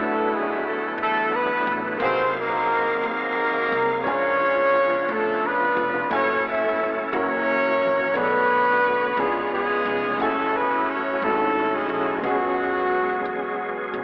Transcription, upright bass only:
Already playing: D2
0.98 E2
1.67 A1
2.00 C2
3.03 D#2
3.72 C2
4.07 C#2
5.09 D2
5.77 F1
6.11 F#1
7.13 F#1
7.82 A#1
8.15 B1
9.17 C#2
9.85 F1
10.20 F#1
11.22 G#1
11.89 B1
12.23 C#2
13.25 E2
13.93 E1

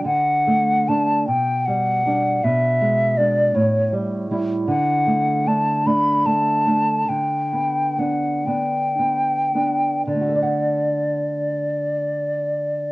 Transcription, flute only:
0.05 F#5
0.88 A5
1.27 G5
1.65 F#5
2.44 E5
3.18 D5
3.56 C#5
4.68 F#5
5.47 A5
5.86 B5
6.26 A5
7.09 G5
7.99 F#5
8.46 G5
10.07 D5

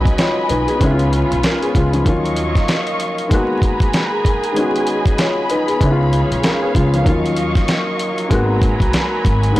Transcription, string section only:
Already playing: F#3 D#5 G#5 B5
0.81 F4 C#5
2.05 F#3 D#5 F5 C#6
3.31 G#4 G#5 A#5 B5
4.56 D#5 B5
5.81 G#4 C#5 F5
7.06 F#3 D#5 C#6
8.31 G#5 A#5 B5
9.55 D#5

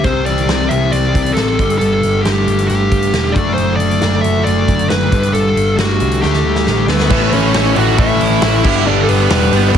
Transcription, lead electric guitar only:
0.04 C5
0.26 D5
0.69 E5
0.92 D5
1.33 A4
1.78 A4
2.22 G4
2.67 G4
3.32 D5
3.54 C5
3.76 D5
4.21 E5
4.44 D5
4.89 B4
5.33 A4
5.79 F#4
6.22 G4
6.89 B3 B4
7.34 C#4 C#5
7.77 F#4 F#5
7.99 E4 E5
8.87 D4 D5
9.00 A4
9.09 B3 B4

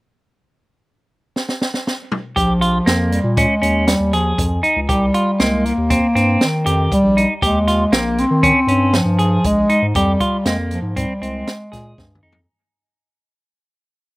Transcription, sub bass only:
2.37 A#1
2.87 F2
3.24 A#2
3.62 D#2
4.00 D#2
4.38 F2
4.76 C#2
4.89 C2
5.40 C2
5.78 D#2
6.15 G2
6.66 F2
7.03 A#1
7.42 D#2
7.92 A#1
8.31 D#3
8.67 G2
9.05 G2
9.44 A#1
9.82 G#2
9.95 F2
10.45 F2
10.82 G#2
11.21 C2
11.73 A#2
11.98 G2
12.23 F2

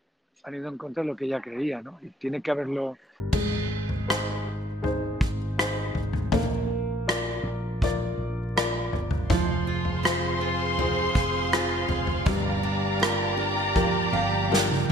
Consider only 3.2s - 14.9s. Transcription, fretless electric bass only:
Already playing: G1
3.33 G#1
5.21 G#1
5.95 G#1
6.32 A#1
7.44 A#1
8.18 A#1
8.92 G1
9.31 F1
11.15 F1
11.89 F1
12.26 G1
14.13 G1

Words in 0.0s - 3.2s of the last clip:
han ido en contra de lo que ella creía, ¿no? Y tiene que haberlo